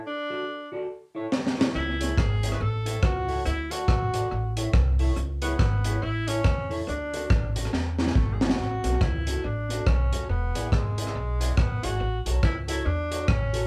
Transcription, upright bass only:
X:1
M:4/4
L:1/8
Q:"Swing" 1/4=140
K:A
V:1 name="Upright bass" clef=bass
z8 | C,,2 G,,,2 A,,,2 C,,2 | D,,2 A,,,2 A,,,2 =C,,2 | C,,2 G,,,2 A,,,2 E,,2 |
D,,2 A,,,2 E,,2 G,,,2 | A,,, B,,, C,,2 A,,,2 B,,, ^D,,, | E,,, A,,, G,,,2 B,,,2 A,,, G,,, | A,,, B,,, C,,2 E,,2 A,,,2 |]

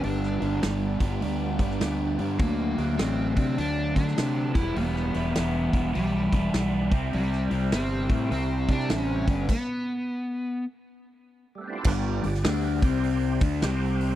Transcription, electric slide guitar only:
X:1
M:4/4
L:1/8
Q:"Swing" 1/4=102
K:G
V:1 name="Electric slide guitar"
D2 z6 | _B,2 C C D D2 E | B,4 G,3 z | G,2 C2 C D ^C2 |
B,4 z4 | z8 |]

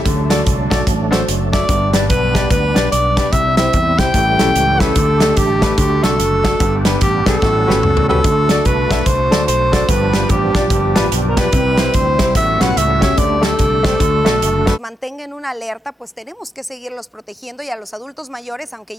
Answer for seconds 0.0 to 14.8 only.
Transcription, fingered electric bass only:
X:1
M:4/4
L:1/8
Q:"Swing" 1/4=146
K:G
V:1 name="Fingered electric bass" clef=bass
D,,2 C,, B,,, A,,,2 F,,,2 | G,,,2 B,,,2 D,, B,,, B,,,2 | C,,2 E,, C,, A,,, B,,, ^C,,2 | D,,2 A,,,2 D,, C,, F,,,2 |
G,,,2 A,,, B,,, A,,, G,,, ^C,,2 | D,,2 C,, B,,, C,, D,, B,,,2 | G,,,2 A,,, B,,, G,,, A,,, B,,,2 | C,,2 D,, C,, A,,, B,,, ^C,,2 |
D,,2 C,,2 D,, B,,, F,,,2 |]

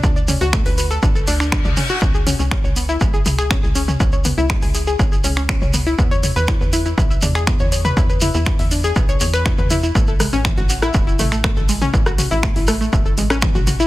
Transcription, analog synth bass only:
X:1
M:4/4
L:1/16
Q:1/4=121
K:C#phr
V:1 name="Analog synth bass" clef=bass
D,,3 D,,2 D,,3 A,,,2 D,,3 D,, z2 | C,,3 C,,2 C,,3 G,,,2 C,,3 C,,3 | C,,3 C,,2 C,,3 G,,,2 C,,3 C,,3 | E,,3 E,,2 E,,3 B,,,2 E,,3 E,,3 |
E,,3 E,,2 E,,3 B,,,2 E,,3 E,,3 | A,,,3 A,,,2 A,,,3 E,,,2 A,,,3 A,,,3 | A,,,3 A,,,2 A,,,3 E,,,2 A,,,3 A,,,3 |]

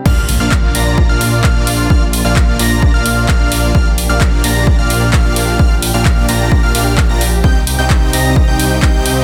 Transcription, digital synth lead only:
X:1
M:4/4
L:1/16
Q:1/4=130
K:Bb
V:1 name="Digital synth lead"
f' z2 f'3 b'3 f'3 f'4 | f' z2 f'3 b'3 f'3 f'4 | f' z2 f'3 b'3 f'3 f'4 | f' z2 f'3 b'3 f' f'3 b' z2 |
g' z2 g'3 b'3 g'3 g'4 |]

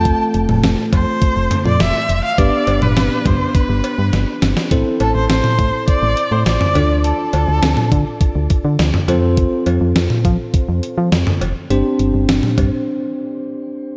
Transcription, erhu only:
X:1
M:4/4
L:1/16
Q:1/4=103
K:Flyd
V:1 name="Erhu"
a z4 z c4- c d e3 f | d3 B3 c2 B6 z2 | z2 A c c4 d3 c d4 | A8 z8 |
z16 | z16 |]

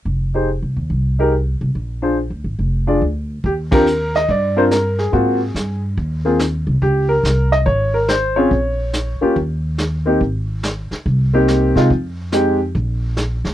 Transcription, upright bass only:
X:1
M:4/4
L:1/8
Q:"Swing" 1/4=142
K:Eb
V:1 name="Upright bass" clef=bass
F,,,2- (3F,,, C,, E,, C,,3 C,, | B,,,2- (3B,,, D,, A,,, F,,,2 D,,2 | E,,4 G,,4 | A,,2 G,,2 E,,3 C,, |
_D,,2 C,,2 A,,,4 | B,,,3 z E,,4 | A,,,3 z C,,3 C, | F,,4 B,,,3 D,, |]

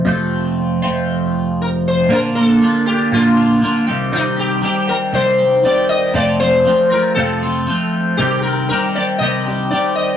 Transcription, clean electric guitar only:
X:1
M:4/4
L:1/8
Q:1/4=118
K:Cdor
V:1 name="Clean electric guitar"
[F,,C,F,A,CF]3 [F,,C,F,A,CF]4- [F,,C,F,A,CF] | [B,,D,B,DF] [B,DF] [D,B,DF] [B,DF] [B,,D,B,DF] [B,DF] [D,B,DF] [C,E,G,CG] | [C,E,G,CG] [G,CG] [E,G,CG] [G,CG] [C,E,G,CG] [G,CG] [E,G,CG]2 | [F,,C,F,A,CF] [F,A,CF] [F,A,CF] [F,A,CF] [F,,C,F,A,CF] [F,A,CF] [F,A,CF]2 |
[C,E,G,CG] [G,CG] [E,G,CG] [G,CG] [C,E,G,CG] [G,CG] [E,G,CG]2 |]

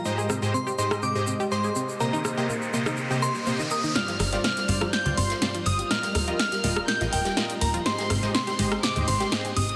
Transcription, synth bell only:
X:1
M:4/4
L:1/8
Q:1/4=123
K:Gphr
V:1 name="Synth bell"
b z c' c' d'2 c'2 | b4- b c'2 e' | f'2 f'2 g' c'2 e' | f'2 f'2 g' g2 b |
c'2 c'2 d' c'2 e' |]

